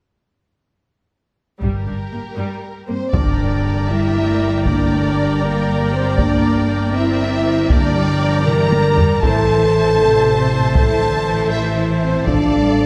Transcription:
1.61 G1 G2 G3 G4 A#4, taiko
1.86 G2 D4
2.12 G2 A#3
2.37 G2 G3
2.88 G2 A#3 C4 C5
3.12 G1 G3 D4 G4 A#4 D5 G5 A#5, taiko, impact
3.89 G3 E4 E5
4.15 A3
4.40 G3
4.66 A#3 D4 D5, taiko
4.91 A3
5.17 G3
5.42 A#3 A#4
5.92 C4 C5
6.18 A#3 D4 D5, taiko
6.94 C4 E4 E5
7.70 G1 G3 A#3 D4 G4 A#4 D5 G5 A#5, taiko
7.96 G3
8.21 F3
8.46 E3 A#4 A#5, taiko mid
8.72 D3, taiko high
8.97 G3, taiko low
9.22 A1 E3 A3 E4 A4 C5 E5 A5, taiko
10.00 C3
10.75 E3 A4 A5, taiko
11.01 D3
11.25 E3
11.52 E4 E5
12.02 C4 C5
12.27 A1 F3 D4 A4 D5 F5 A5, taiko
12.52 G3
12.78 F3

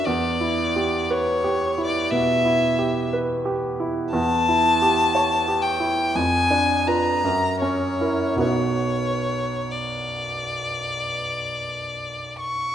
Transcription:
0.05 E2 D5
0.41 E4
0.76 G4
1.10 B4 C#5
1.44 G4
1.78 E4
1.85 D5
2.10 B2 E5
2.45 E4
2.79 G4
3.13 B4
3.45 G4
3.80 E4
4.12 E2 A5
4.48 E4
4.82 G4
5.15 C#5
5.48 G4
5.62 G5
5.80 E4
6.15 F2 G#5
6.51 D4
6.87 F4 B4 A#5
7.24 F#2
7.61 C#4 C#5
8.01 E4 A#4
8.36 B1 B3 F#4
8.40 B4 C#5
9.71 D5
12.40 C#6

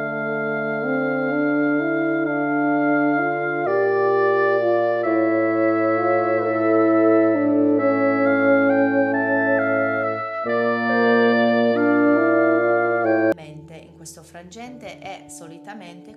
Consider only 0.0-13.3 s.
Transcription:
Already playing: D3 A3 F5
0.85 C4
1.32 D4
1.80 E4
2.26 D4 F5
3.21 F4
3.66 A#2 G4 D5
4.61 F4
5.03 A2 E4 C#5 E5
5.99 F4
6.45 E4 A4
7.35 D4
7.79 C#4 C#5 E5
8.26 F5
8.70 G5
9.13 E5 A5
9.59 F5
10.03 E5
10.45 A#2 A#3 D5
10.89 C5
11.33 D5
11.75 D4 F5
12.17 E4
12.59 F4
13.04 A2 E4 C#5 G5

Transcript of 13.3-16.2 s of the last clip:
mente in questo frangente è solitamente